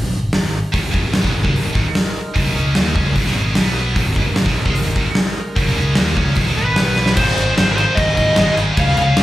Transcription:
0.03 fingered electric bass B1
0.14 fingered electric bass G#1
0.23 fingered electric bass G#1
0.33 fingered electric bass G#1, snare, open hi-hat
0.43 fingered electric bass G#1
0.72 fingered electric bass G#1, distorted electric guitar G#2 D#3, analog synth pad G#3 D#4 A#4, kick, open hi-hat
0.81 fingered electric bass G#1, distorted electric guitar G#2 D#3
0.91 fingered electric bass F#1, distorted electric guitar F#2 C#3, kick
1.02 fingered electric bass G#1, distorted electric guitar G#2 D#3
1.12 distorted electric guitar G#2 D#3, snare, open hi-hat
1.16 fingered electric bass G#1
1.21 fingered electric bass B1, distorted electric guitar B2 F#3, kick
1.33 fingered electric bass G#1, distorted electric guitar G#2 D#3
1.43 fingered electric bass C#2, distorted electric guitar C#3 G#3, kick
1.53 fingered electric bass G#1, distorted electric guitar G#2 D#3, open hi-hat
1.63 fingered electric bass G#1, distorted electric guitar G#2 D#3
1.73 fingered electric bass G#1, distorted electric guitar G#2 D#3, kick
1.95 snare, open hi-hat
2.34 fingered electric bass F#1, distorted electric guitar F#2 C#3, kick, open hi-hat
2.44 fingered electric bass B1, distorted electric guitar B2 F#3
2.55 fingered electric bass C#2, distorted electric guitar C#3 G#3 C#4
2.75 fingered electric bass D#2, distorted electric guitar D#3 A#3 D#4, snare, open hi-hat
2.94 fingered electric bass C#2, distorted electric guitar C#3 G#3 C#4, kick
3.16 fingered electric bass G#1, distorted electric guitar G#2 D#3, kick, open hi-hat
3.25 fingered electric bass B1, distorted electric guitar B2 F#3, snare
3.36 fingered electric bass G#1, distorted electric guitar G#2 D#3 G#3
3.54 fingered electric bass B1, distorted electric guitar B2 F#3 B3, analog synth pad B3 F#4 C#5, snare, open hi-hat
3.96 fingered electric bass G#1, distorted electric guitar G#2 D#3, analog synth pad G#3 D#4 A#4, kick, open hi-hat
4.06 fingered electric bass G#1, distorted electric guitar G#2 D#3
4.16 fingered electric bass F#1, distorted electric guitar F#2 C#3, kick
4.27 fingered electric bass G#1, distorted electric guitar G#2 D#3
4.36 fingered electric bass G#1, distorted electric guitar G#2 D#3, snare, open hi-hat
4.44 fingered electric bass B1, distorted electric guitar B2 F#3, kick
4.55 fingered electric bass G#1, distorted electric guitar G#2 D#3
4.65 fingered electric bass C#2, distorted electric guitar C#3 G#3, kick
4.75 fingered electric bass G#1, distorted electric guitar G#2 D#3, open hi-hat
4.84 fingered electric bass G#1, distorted electric guitar G#2 D#3
4.96 fingered electric bass G#1, distorted electric guitar G#2 D#3, kick
5.15 snare, open hi-hat
5.56 fingered electric bass F#1, distorted electric guitar F#2 C#3, kick, open hi-hat
5.66 fingered electric bass B1, distorted electric guitar B2 F#3
5.76 fingered electric bass C#2, distorted electric guitar C#3 G#3 C#4
5.95 fingered electric bass D#2, distorted electric guitar D#3 A#3 D#4, snare, open hi-hat
6.15 fingered electric bass C#2, distorted electric guitar C#3 G#3 C#4, kick
6.35 fingered electric bass G#1, distorted electric guitar G#2 D#3, kick, open hi-hat
6.46 fingered electric bass B1, distorted electric guitar B2 F#3
6.56 fingered electric bass G#1, distorted electric guitar G#2 D#3 G#3, lead electric guitar B4
6.74 distorted electric guitar B2 F#3 B3, analog synth pad B3 F#4 C#5, snare, open hi-hat
6.80 fingered electric bass B1
6.96 snare
7.06 snare
7.16 fingered electric bass G#1, distorted electric guitar G#2 D#3 G#3, lead electric guitar C5, kick, crash
7.38 fingered electric bass G#1, crash
7.58 fingered electric bass G#1, lead electric guitar C5, snare, crash
7.72 distorted electric guitar G#3, lead electric guitar A#4
7.76 distorted electric guitar G#2 D#3, lead electric guitar C5, crash
7.95 fingered electric bass G#1, lead electric guitar D#5, kick, crash
8.17 fingered electric bass G#1, kick, crash
8.36 fingered electric bass G#1, distorted electric guitar G#2 D#3 G#3, snare, crash
8.56 fingered electric bass G#1, crash
8.75 fingered electric bass C#2, distorted electric guitar C#3 G#3 C#4, kick, crash
8.80 lead electric guitar F5
8.97 fingered electric bass C#2, lead electric guitar F5, crash
9.17 fingered electric bass C#2, snare, crash

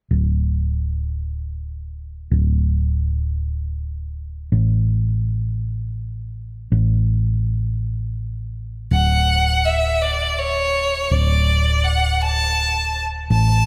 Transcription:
0.11 fingered electric bass D1
2.31 fingered electric bass D1
4.52 fingered electric bass A1
6.72 fingered electric bass A1
8.91 fingered electric bass D1, violin F#5
9.65 violin E5
10.02 violin D5
10.39 violin C#5
11.11 fingered electric bass D1, violin D5
11.85 violin F#5
12.22 violin A5
13.30 fingered electric bass A1, violin A5

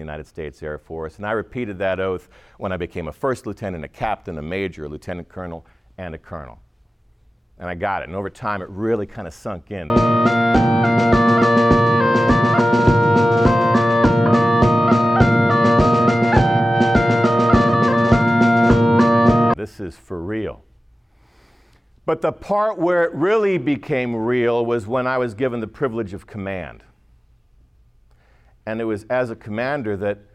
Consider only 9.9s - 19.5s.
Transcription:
Already playing: bagpipes A#2 A#3 D#5
9.96 concert bass drum, snare
10.25 bagpipes F5, snare
10.54 bagpipes G5, concert bass drum, snare
10.83 bagpipes F5, snare
10.98 snare
11.12 bagpipes D5, concert bass drum, snare
11.27 snare
11.38 bagpipes F5
11.42 bagpipes D5, snare
11.56 snare
11.71 concert bass drum, snare
11.85 snare
12.01 bagpipes C5
12.15 snare
12.29 bagpipes D5, concert bass drum, snare
12.43 snare
12.54 bagpipes F5
12.58 bagpipes A#4, snare
12.73 snare
12.87 concert bass drum, snare
13.02 snare
13.16 snare
13.31 snare
13.45 bagpipes C5, concert bass drum, snare
13.60 snare
13.75 bagpipes D5, snare
13.89 snare
14.04 bagpipes A#4, concert bass drum, snare
14.26 bagpipes D#5
14.33 bagpipes D5, snare
14.62 bagpipes D#5, concert bass drum, snare
14.88 bagpipes D#5 F5, snare
15.16 bagpipes G5
15.20 bagpipes F5, concert bass drum, snare
15.50 bagpipes D5, snare
15.64 snare
15.78 bagpipes D#5, concert bass drum, snare
15.93 snare
16.08 bagpipes F5, snare
16.22 snare
16.33 bagpipes A5, concert bass drum, snare
16.37 bagpipes G5
16.81 snare
16.95 bagpipes F5, concert bass drum, snare
17.10 snare
17.24 bagpipes D#5, snare
17.39 snare
17.50 bagpipes D5 F5, concert bass drum, snare
17.68 bagpipes D#5, snare
17.73 bagpipes D5
17.82 snare
17.88 bagpipes C5
17.93 bagpipes D5
17.97 snare
18.12 bagpipes F5, concert bass drum, snare
18.27 snare
18.41 snare
18.55 snare
18.70 bagpipes A#4, concert bass drum, snare
18.99 bagpipes D5, snare
19.28 bagpipes D#5, concert bass drum, snare
19.51 bagpipes C5

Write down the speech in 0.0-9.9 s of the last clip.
United States Air Force. And I repeated that oath when I became a first lieutenant, a captain, a major, a lieutenant colonel, and a colonel. And I got it. And over time, it really kind of sunk in.